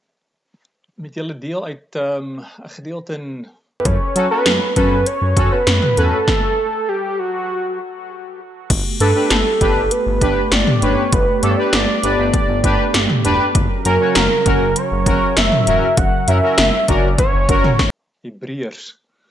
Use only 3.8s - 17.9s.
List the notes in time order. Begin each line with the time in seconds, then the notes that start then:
3.85 F#2 C#5, kick, closed hi-hat
4.16 F#3 C#4 F#4 A4, closed hi-hat
4.31 C#4 F#4 A4 B4
4.46 F#2, snare, closed hi-hat
4.76 F#2 C#4 F#4 A4 B4, kick, closed hi-hat
4.91 F#2
5.06 C#5, closed hi-hat
5.22 F#2
5.37 F#2 C#4 F#4 A4, kick, closed hi-hat
5.52 B4
5.67 F#2, snare, closed hi-hat
5.82 mid tom
5.97 E2 C#4 F#4 A4 B4, closed hi-hat
6.28 kick, snare
6.88 G4
7.19 F#4
8.70 G1 A3 B3 G4, kick, closed hi-hat, crash
9.00 G2 D4 G4 A4 B4, closed hi-hat
9.15 D4 G4 B4
9.30 G1 A4, snare, closed hi-hat
9.61 G1 D4 G4 B4, kick, closed hi-hat
9.76 G1
9.91 B4, closed hi-hat
10.06 G1
10.21 G1 D4 G4 B4, kick, closed hi-hat
10.52 G1 D5, snare, closed hi-hat
10.67 mid tom
10.82 F#1 D4 G4 B4 C#5, closed hi-hat
11.12 G1 B4, kick, closed hi-hat
11.43 G2 D4 G4 A4 D5, closed hi-hat
11.50 C#5
11.57 D4 G4 B4 D5
11.73 G1, snare, closed hi-hat
12.03 G1 D4 G4 B4, closed hi-hat
12.19 G1
12.34 kick, closed hi-hat
12.49 G1
12.64 G1 D4 G4 B4, kick, closed hi-hat
12.94 G1, snare, closed hi-hat
13.10 mid tom
13.24 E1 D4 G4 B4, closed hi-hat
13.55 F#1 C#3 F#3 A#4, kick, closed hi-hat
13.85 F#2 C#4 F#4 A#4, closed hi-hat
14.00 C#4 F#4 C#5
14.15 F#1 A#4, snare, closed hi-hat
14.46 F#1 C#4 F#4 A#4, kick, closed hi-hat
14.61 F#1
14.76 C#5, closed hi-hat
14.91 F#1
15.06 F#1 C#4 F#4 A#4, kick, closed hi-hat
15.37 F#1 E5, snare, closed hi-hat
15.52 mid tom
15.67 E1 C#4 F#4 A#4, closed hi-hat
15.97 F#1 F#5, kick, closed hi-hat
16.28 F#2 C#4 F#4 A#4 E5, closed hi-hat
16.43 C#4 F#4 A#4
16.58 F#1, snare, closed hi-hat
16.88 F#1 C#4 F#4 A#4 D5, kick, closed hi-hat
17.03 F#1
17.18 C#5, kick, closed hi-hat
17.34 F#1
17.49 F#1 C#4 F#4 A#4, kick, closed hi-hat
17.64 mid tom
17.79 kick, snare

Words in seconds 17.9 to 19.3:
Hebreërs